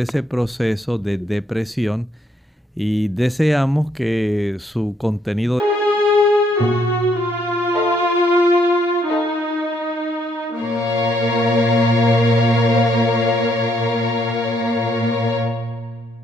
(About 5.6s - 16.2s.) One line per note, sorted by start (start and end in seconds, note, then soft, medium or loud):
5.60 6.58 G#4 medium
5.60 6.32 A#4 soft
5.60 6.32 D#5 soft
5.60 6.32 F#5 soft
6.58 7.53 A#2 medium
6.58 7.15 F#4 medium
7.15 9.09 F4 medium
7.76 8.77 A4 soft
7.76 8.77 D#5 soft
7.76 8.77 F5 soft
9.09 10.56 D#4 soft
9.09 10.27 A4 soft
9.09 10.27 D#5 soft
9.09 10.27 F5 soft
10.59 15.33 A#2 soft
10.59 15.32 A#3 soft
10.59 15.33 A#4 soft
10.59 15.34 C#5 soft
10.59 15.32 F5 soft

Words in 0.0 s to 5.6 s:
ese proceso de depresión y deseamos que su contenido